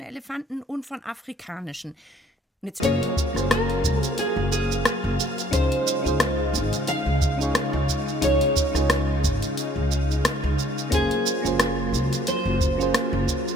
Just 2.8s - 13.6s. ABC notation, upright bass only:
X:1
M:4/4
L:1/16
Q:"Swing 16ths" 1/4=89
K:Db
V:1 name="Upright bass" clef=bass
G,,, z2 G,,,3 D,, z2 G,,,3 z G,,, z2 | D,, z2 D,,3 A,,, z2 D,,3 z D,, z2 | D,, z2 D,,3 A,,, z2 D,,3 z D,, z2 | G,,, z2 G,,,3 D,, z2 G,,,3 z G,,, z2 |]